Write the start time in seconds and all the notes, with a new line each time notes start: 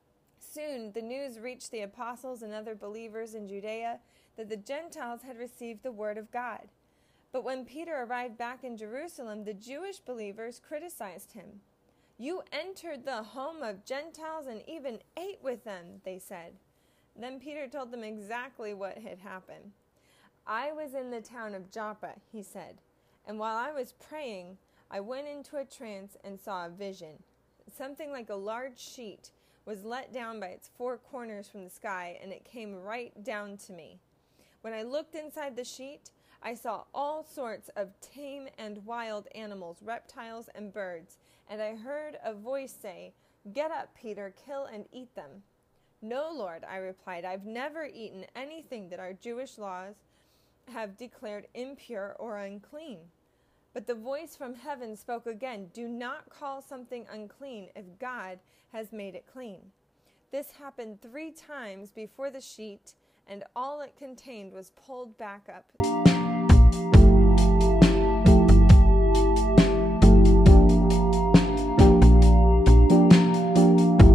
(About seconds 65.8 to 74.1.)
Already playing: F3 A#3 D4 G4 F5 A#5
65.84 closed hi-hat
66.06 snare, closed hi-hat
66.49 A#1, kick, closed hi-hat
66.72 closed hi-hat
66.92 G1 F3 A3 E4 G4 E5 A5, kick, closed hi-hat
67.38 closed hi-hat
67.61 closed hi-hat
67.82 snare, closed hi-hat
68.25 F3 A3 E4 G4, kick, closed hi-hat
68.48 G1, closed hi-hat
68.69 kick, closed hi-hat
69.15 closed hi-hat
69.36 closed hi-hat
69.58 snare, closed hi-hat
70.02 G1 F3 A3 E4 G4, closed hi-hat
70.25 closed hi-hat
70.45 F3 A#3 D4 G4 F5 A#5, kick, closed hi-hat
70.69 closed hi-hat
70.90 closed hi-hat
71.13 closed hi-hat
71.34 snare, closed hi-hat
71.57 closed hi-hat
71.77 F3 A#3 D4 G4, kick, snare, closed hi-hat
72.02 A#1, closed hi-hat
72.22 closed hi-hat
72.66 A#1, closed hi-hat
72.90 F3 A#3 D4 G4, closed hi-hat
73.10 snare, closed hi-hat
73.34 closed hi-hat
73.55 F3 A#3 D4 G4, closed hi-hat
73.78 closed hi-hat
73.99 G1 F3 A3 E4 G4 E5 A5, kick, closed hi-hat